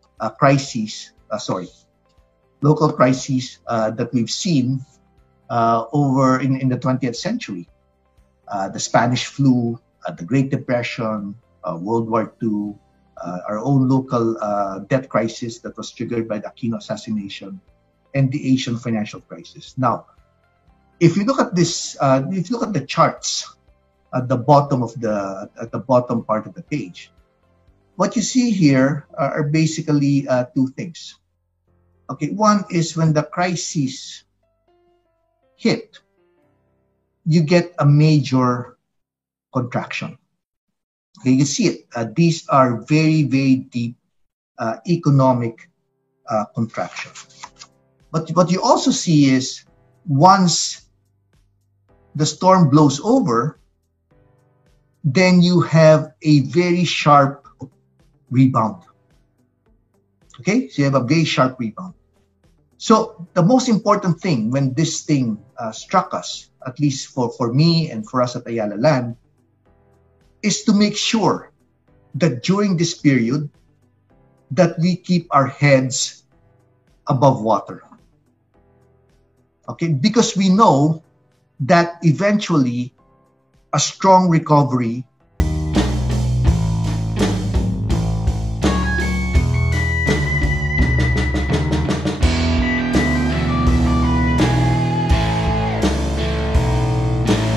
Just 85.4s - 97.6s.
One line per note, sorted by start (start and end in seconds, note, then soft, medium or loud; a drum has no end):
85.40 85.72 D#2 medium
85.40 85.67 B2 medium
85.40 85.68 F#3 medium
85.40 86.08 B5 loud
85.74 86.45 B1 loud
85.74 86.07 B2 medium
85.74 86.07 G#3 medium
85.74 snare loud
85.74 open hi-hat medium
86.10 86.42 B2 medium
86.10 86.43 G#3 medium
86.10 open hi-hat medium
86.45 87.17 A1 medium
86.45 87.11 A2 medium
86.45 87.11 E3 medium
86.45 kick loud
86.45 open hi-hat medium
86.84 snare soft
86.84 open hi-hat soft
87.17 87.89 G#1 medium
87.17 87.50 A2 medium
87.17 87.51 F#3 medium
87.17 snare loud
87.17 open hi-hat medium
87.54 87.87 A2 medium
87.54 87.87 F#3 medium
87.54 kick medium
87.54 open hi-hat soft
87.90 88.61 A1 medium
87.90 88.55 A2 medium
87.90 88.56 E3 medium
87.90 kick medium
87.90 open hi-hat medium
88.27 kick medium
88.27 open hi-hat soft
88.62 89.33 C#2 medium
88.62 88.95 A2 medium
88.62 88.95 F#3 medium
88.62 88.82 C#5 medium
88.62 snare loud
88.62 open hi-hat medium
88.83 88.99 G#5 medium
88.98 89.31 A2 medium
88.98 89.31 F#3 medium
88.98 89.36 C#6 medium
88.98 open hi-hat medium
89.34 89.99 E2 medium
89.34 90.05 E2 medium
89.34 90.00 B2 medium
89.34 kick loud
89.34 open hi-hat medium
89.54 89.71 C#6 medium
89.72 91.84 B5 medium
89.72 snare soft
89.72 open hi-hat soft
90.06 90.77 D2 medium
90.06 90.39 E2 medium
90.06 90.39 C#3 medium
90.06 snare loud
90.06 open hi-hat medium
90.42 90.75 E2 medium
90.42 90.75 C#3 medium
90.42 kick medium
90.42 open hi-hat soft
90.78 91.49 C#2 medium
90.78 91.44 E2 medium
90.78 91.44 B2 medium
90.78 kick medium
90.78 snare medium
90.98 snare medium
91.16 snare medium
91.34 snare medium
91.49 91.84 D#2 medium
91.49 91.83 E2 medium
91.49 91.83 C#3 medium
91.49 snare medium
91.71 snare medium
91.85 92.19 E2 medium
91.85 92.19 C#3 medium
91.85 muted picked electric bass stroke soft
91.85 snare loud
92.05 snare medium
92.21 93.28 E2 medium
92.21 92.57 E2 medium
92.21 93.29 B2 loud
92.21 93.29 E3 medium
92.21 kick loud
92.21 crash loud
92.58 92.78 B5 medium
92.58 muted picked electric bass stroke soft
92.58 kick medium
92.78 92.95 G5 medium
92.93 93.65 D2 medium
92.93 93.13 B5 medium
92.93 snare loud
92.93 open hi-hat medium
93.15 93.32 G5 medium
93.30 94.37 E2 medium
93.30 94.37 B2 medium
93.30 94.41 E3 medium
93.30 93.48 E5 medium
93.48 93.66 D5 medium
93.67 94.37 C#2 medium
93.67 93.85 E5 medium
93.67 kick loud
93.67 open hi-hat medium
93.86 94.03 D5 medium
94.03 94.38 B4 medium
94.38 94.73 B1 loud
94.38 95.08 E2 medium
94.38 95.09 B2 medium
94.38 95.12 E3 medium
94.38 95.79 G#4 loud
94.38 snare loud
94.38 open hi-hat medium
94.76 muted picked electric bass stroke soft
95.09 95.81 A1 medium
95.09 96.16 A2 medium
95.09 96.19 E3 medium
95.09 96.16 A3 medium
95.09 kick loud
95.09 open hi-hat medium
95.47 kick medium
95.82 96.53 C#2 medium
95.82 snare loud
95.82 open hi-hat medium
96.17 97.24 A2 medium
96.17 97.27 E3 medium
96.17 97.24 A3 medium
96.54 97.25 B1 medium
96.54 kick loud
96.54 open hi-hat medium
97.25 97.56 A1 loud
97.25 97.56 A2 medium
97.25 97.56 E3 medium
97.25 97.56 A3 medium
97.25 snare loud
97.25 open hi-hat medium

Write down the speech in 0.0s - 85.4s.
uh, crises, uh, sorry, local crises uh, that we've seen uh, over in, in the 20th century. Uh, the Spanish flu, the Great Depression, World War II, our own local debt crisis that was triggered by the Aquino assassination, and the Asian financial crisis. Now, if you look at this, if you look at the charts at the bottom of the at the bottom part of the page, what you see here are, basically uh, two things. Okay, one is when the crisis hit, you get a major contraction. Okay, you see it. Uh, these are very, very deep uh, economic uh, contraction. But what you also see is once the storm blows over, then you have a very sharp rebound. Okay, so you have a very sharp rebound. So the most important thing when this thing uh, struck us, at least for, for me and for us at Ayala Land, is to make sure that during this period that we keep our heads above water. Okay, because we know that eventually a strong recovery